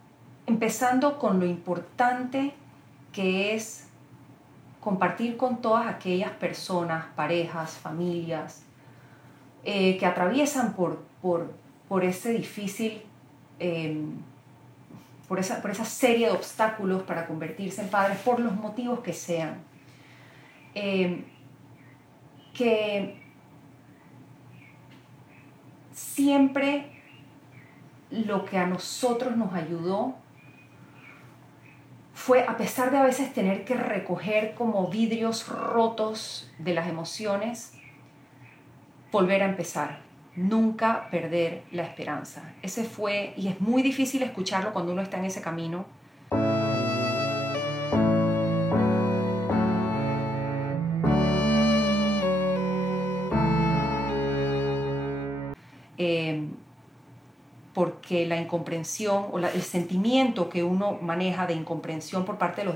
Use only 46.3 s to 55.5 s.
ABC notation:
X:1
M:3/4
L:1/8
Q:1/4=79
K:A
V:1 name="Violin"
e3 d c2 | B2 A3 z | d3 c B2 | A2 G3 z |]
V:2 name="Grand piano"
[A,,A,CE]4 [A,,A,CE]2 | [A,,A,CF]2 [A,,A,CF]4 | [D,,A,DF]6 | [C,,A,E]6 |]
V:3 name="Cello" clef=bass
C, B,, C, D, E, E, | F,2 F, C, C, E, | F, A, G, F,3 | E, C,3 C,2 |]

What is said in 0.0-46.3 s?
empezando con lo importante que es compartir con todas aquellas personas, parejas, familias, eh, que atraviesan por, por, por ese difícil, em, por, esa, por esa serie de obstáculos para convertirse en padres, por los motivos que sean. Em, que siempre lo que a nosotros nos ayudó fue, a pesar de a veces tener que recoger como vidrios rotos de las emociones, volver a empezar, nunca perder la esperanza. Ese fue, y es muy difícil escucharlo cuando uno está en ese camino,